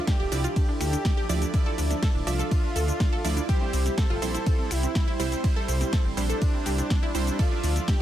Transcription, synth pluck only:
0.07 D4
0.20 G4
0.32 D4
0.44 F4
0.56 D4
0.69 D4
0.93 D4
1.05 D4
1.17 G4
1.29 D4
1.42 D4
1.54 D4
1.66 A4
1.78 D4
1.91 D4
2.02 A4
2.15 D4
2.27 D4
2.39 A4
2.51 D4
2.64 D4
2.76 A4
2.88 D4
3.00 D4
3.13 A4
3.25 D4
3.37 D4
3.49 G4
3.61 C4
3.73 C4
3.98 C4
4.10 F4
4.22 C4
4.34 E4
4.46 C4
4.59 C4
4.83 C4
4.95 C4
5.08 E4
5.20 C4
5.32 C4
5.44 C4
5.56 A4
5.68 C4
5.81 C4
5.93 A4
6.05 C4
6.17 C4
6.30 A4
6.42 C4
6.54 C4
6.66 G4
6.78 C4
6.90 C4
7.03 E4
7.15 C4
7.27 C4
7.39 A4
7.52 D4
7.64 D4
7.88 D4

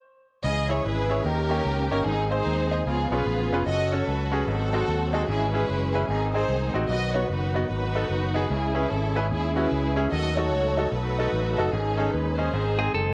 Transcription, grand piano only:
0.44 C#3
0.69 E4 G#4 C#5
1.09 E4 G#4 C#5
1.26 D#3
1.50 A#3 C#4 D#4 G4 C#5
1.91 A#3 C#4 D#4 G4 C#5
2.05 G#2
2.31 D#4 G#4 C5
2.71 D#4 G#4 C5
2.87 C#3
3.12 B3 C#4 F4 G#4 C#5
3.53 B3 C#4 F4 G#4 B4
3.93 C#4 F#4 A4
4.32 C#4 F#4 G#4
4.48 G#2
4.73 G#3 C4 D#4 F#4 A4
5.13 G#3 C4 D#4 F#4 G#4
5.29 G#2
5.54 C#4 E4 G#4
5.94 C#4 E4 B4
6.10 G#2
6.34 C4 D#4 G#4
6.74 C4 D#4 F#4
6.90 B2
7.14 B3 D#4 F#4
7.54 B3 D#4 F#4
7.95 B3 D#4 A4
8.34 B3 D#4 G#4
8.51 C#3
8.75 C#4 E4 G#4
9.15 C#4 E4 B4
9.56 C#4 E4 F#4
9.96 C#4 E4 G#4
10.13 D#3
10.37 D#4 F#4 A4
10.77 D#4 F#4 A4
11.18 D#4 F#4 A4
11.58 D#4 F#4 A4
11.73 G#2
11.97 C#4 D#4 G#4
12.38 C#4 D#4 G#4
12.53 G#2
12.78 C4 D#4 G#4

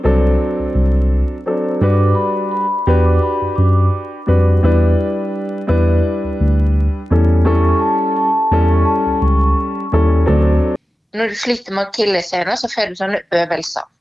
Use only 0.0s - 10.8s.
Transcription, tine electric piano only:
0.05 C2
0.59 C2
0.75 C2
1.81 G2
2.87 E2
3.42 F#2
3.58 F#2
4.29 F2
4.64 E2
5.70 E2
6.24 D2
6.40 D2
7.11 E2
8.52 E2
9.06 C#2
9.22 C#2
9.93 D#2
10.28 D2

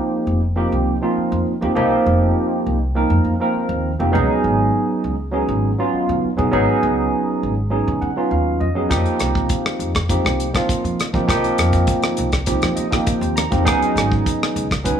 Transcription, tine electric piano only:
Already playing: F3 A#3 C4 D#4 G4
0.55 F3 A#3 C4 D#4 G4
1.02 F3 A#3 C4 D#4 F4
1.61 F3 A#3 C4 D#4 G4
1.75 F3 A#3 C4 D#4 G4
2.95 F3 A#3 C4 D#4 A#4
3.40 F3 A#3 C4 D#4 A#4
3.99 F3 A#3 C4 D#4 G4
4.11 F#3 B3 C#4 D#4 G#4
5.32 F#3 B3 C#4 D#4 G#4
5.78 F#3 B3 C#4 D#4 F4
6.37 F#3 B3 C#4 D#4 G#4
6.51 F#3 B3 C#4 D#4 G#4
7.70 F#3 B3 C#4 D#4 G#4
8.01 F#5
8.16 F#3 B3 C#4 D#4 F4
8.32 F5
8.60 D#5
8.75 F#3 B3 C#4 D#4 G#4
8.89 F3 A#3 C4 D#4 G4
10.09 F3 A#3 C4 D#4 G4
10.54 F3 A#3 C4 D#4 F4
11.13 F3 A#3 C4 D#4 G4
11.28 F3 A#3 C4 D#4 G4
12.47 F3 A#3 C4 D#4 G4
12.76 D#5
12.90 F3 A#3 C4 D#4 G4
13.06 G5
13.36 A#5
13.50 F3 A#3 C4 D#4 G4
13.64 F#3 B3 C#4 D#4 G#4
14.84 F#3 B3 C#4 D#4 B4

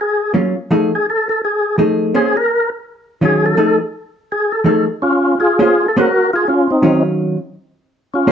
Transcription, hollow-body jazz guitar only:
0.34 F#3 A#3 C#4 F4
0.71 F3 A3 D#4 G#4
1.78 F3 A3 D#4 G#4
2.14 A#3 C#4 G#4 C5
3.21 D#3 F#3 C#4 F4
3.57 F3 A3 D#4 G#4
4.64 F3 A3 D#4 G#4
5.59 A#3 C#4 G#4 C5
5.97 A#3 C#4 G#4 C5
6.82 D#3 F#3 C#4 F4
8.27 A#3 C#4 G#4 C5

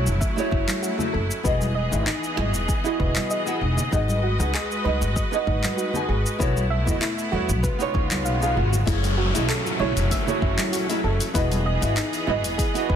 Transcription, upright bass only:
0.07 F#1
0.52 F#1
1.14 F#1
1.45 E1
1.93 G#1
2.38 G#1
2.54 E1
3.00 E1
3.61 E1
3.93 G#1
4.40 C#2
4.85 C#2
5.02 G#1
5.47 G#1
6.09 G#1
6.40 B1
6.87 E2
7.33 E2
7.49 B1
7.95 C#2
8.26 B1
8.57 G#1
8.88 F#1
9.35 B1
9.80 B1
9.96 F#1
10.42 F#1
11.04 F#1
11.35 E1
11.83 G#1
12.28 G#1
12.44 E1
12.90 E1

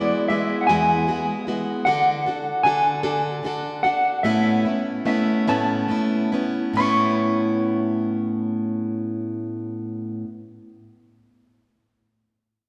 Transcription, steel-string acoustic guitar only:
Already playing: G#3 B3 E4 F#4
0.30 G#3 B3 E4 F#4
0.69 E2 E3 G#3 B3 E4 F#4
1.07 G#3 B3 E4 F#4
1.47 G#3 B3 E4 F#4
1.86 D3 D4 F#4 A4
2.26 D4 F#4 A4
2.65 D3 D4 F#4 A4
3.03 D3 D4 F#4 A4
3.43 D3 D4 F#4 A4
3.84 D4 F#4 A4
4.24 A2 A3 B3 C#4 E4
4.65 B3 C#4 E4
5.05 A3 B3 C#4 E4
5.47 A2 A3 B3 C#4 E4
5.88 A3 B3 C#4 E4
6.32 B3 C#4 E4
6.73 A2 A3 C#4
6.79 B3 E4

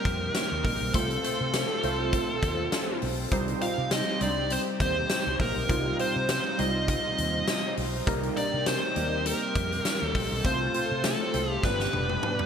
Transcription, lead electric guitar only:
Already playing: A#4
0.35 A#4
0.65 A#4
0.95 A4
3.62 F5
3.92 D#5
4.22 D5
4.52 C5
4.82 C5
5.41 A#4
6.00 C5
6.30 C5
6.60 D#5
6.90 D#5
8.38 D5
8.67 C5
9.27 A#4
10.07 A4
10.46 C5
11.05 A4
11.52 G4
11.64 B4

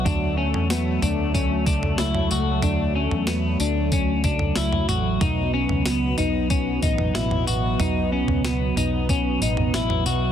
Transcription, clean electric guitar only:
0.05 D4
0.37 C#4
0.70 B3
1.03 D4
1.34 C#4
1.67 D4
1.99 E4
2.31 F#4
2.63 D4
2.95 C#4
3.28 B3
3.60 D4
3.93 C#4
4.24 D4
4.57 E4
4.89 F#4
5.21 D#4
5.54 C#4
5.86 B3
6.18 D#4
6.50 C#4
6.83 D#4
7.15 E4
7.47 F#4
7.80 D#4
8.12 C#4
8.45 B3
8.77 D#4
9.10 C#4
9.42 D#4
9.75 E4
10.06 F#4

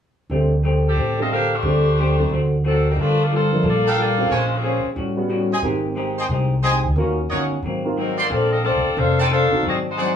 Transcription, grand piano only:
0.31 G3 A3 C4 D4
1.19 G3 A3 C4 D4
1.64 G3 A3 C4 D4
2.18 F#3 A3 C4 D4
3.52 F3 A3 A#3 D4
4.18 G#3 C4 C#4 F4
5.17 G3 B3 C#4 F#4
5.63 A#3 C4 D#4 G4
6.96 A#3 C#4 F4 F#4
7.85 A#3 C4 D#4 F4
9.51 C4 D4 D#4 F#4

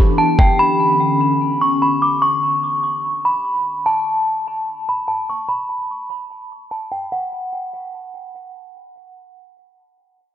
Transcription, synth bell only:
0.18 A5
0.39 G5
0.59 B5
1.61 C#6
1.82 B5
2.02 D6
2.22 C#6
3.25 B5
3.86 A5
4.89 B5
5.08 A5
5.29 C#6
5.49 B5
6.71 A5
6.92 G5
7.12 F#5

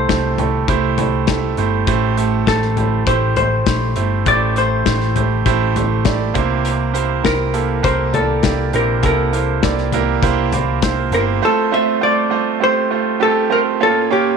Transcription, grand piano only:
Already playing: C3 A3 E4 G4 A4 C5
0.08 A3 E4 G4 C5
0.39 A3 E4 G4 A4
0.69 A3 E4 G4 C5
0.98 A3 E4 G4 C5
1.28 A3 E4 G4 A4
1.58 A3 E4 G4 C5
1.87 A2 A3 E4 G4 C5
2.17 A3 E4 G4 A4
2.47 A3 E4 G4 C5
2.78 A3 E4 G4 C5
3.07 A3 E4 G4 C5
3.37 A3 E4 G4 C5
3.66 A3 E4 G4 C5
3.96 A3 E4 G4 C5
4.26 A2 A3 E4 G4 C5
4.56 A3 E4 G4 C5
4.86 A3 E4 G4 C5
5.16 A3 E4 G4 C5
5.46 A3 E4 G4 C5
5.76 A3 E4 G4 C5
6.05 A3 E4 G4 D5
6.34 C3 A#3 E4 G4 C5
6.94 A#3 E4 G4 C5
7.23 A#3 E4 G4 C5
7.53 A#3 E4 G4 A4
7.83 A#3 E4 G4 A#4
8.13 A#3 E4 G4 D5
8.43 A#3 E4 G4 D5
8.74 C3 A#3 E4 G4 C5
9.02 A#3 E4 G4 A4
9.33 A#3 E4 G4 C5
9.63 A#3 E4 G4 D5
9.94 A#3 E4 G4 A#4
10.23 A#3 E4 G4 C5
10.53 A#3 E4 G4 C5
10.83 A#3 E4 G4 C5
11.13 A#3 E4 G4 C5
11.42 A3 C4 F4 C5
11.72 A3 C4 F4 C5
12.01 A3 C4 F4 C5
12.30 A3 C4 F4 C5
12.60 A3 C4 F4 G4
12.90 A3 C4 F4 C5
13.20 A3 C4 F4 G4
13.50 A3 C4 F4 C5
13.80 A#2 A#3 C#4 F4 C#5
14.11 A#3 C#4 F4 C#5

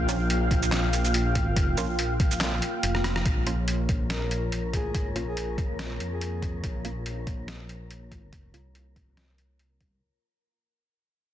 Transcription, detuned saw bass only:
Already playing: A#1
0.51 A#1
1.77 A#1
2.83 F1
3.26 A#1
3.89 A#1
4.77 A1
5.02 G#1
5.16 A#1
6.00 F2
6.64 A#1
7.27 A#1
8.54 C2
9.81 C2

